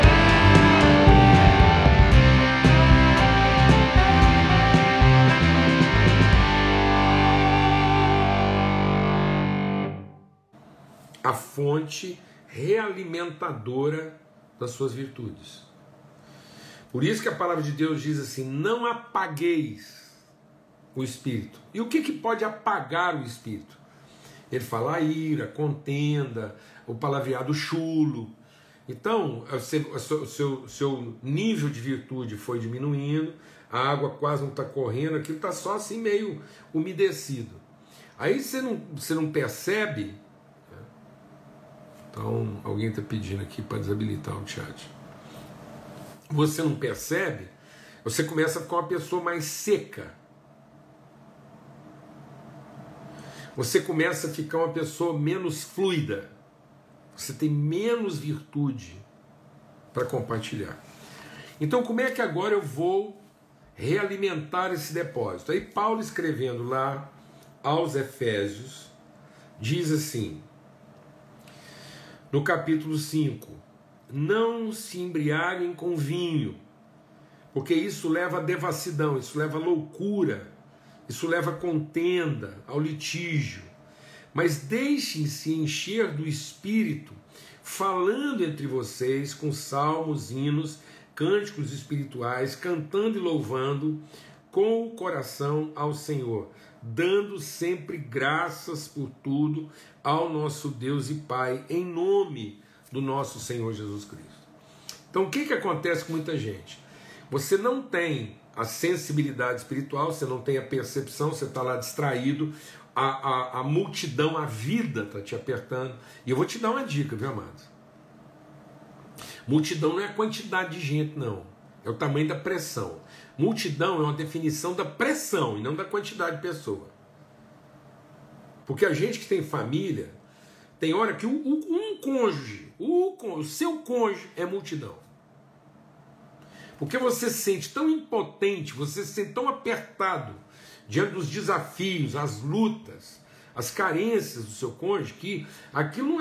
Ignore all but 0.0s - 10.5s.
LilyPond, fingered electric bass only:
\new Staff \with { instrumentName = "Fingered electric bass" } { \clef bass \time 4/4 \key c \lydian \tempo 4 = 114 g,,8 g,,16 g,,8 r16 d,16 r16 b,,8 fis,8 e,8 d,8 | c,8 r8 c,4 a,,8. c,8 r8 e,16~ | e,8 a,,8 r8 c8 r16 e,8 r8 aes,,8. | g,,1~ |
g,,1 | }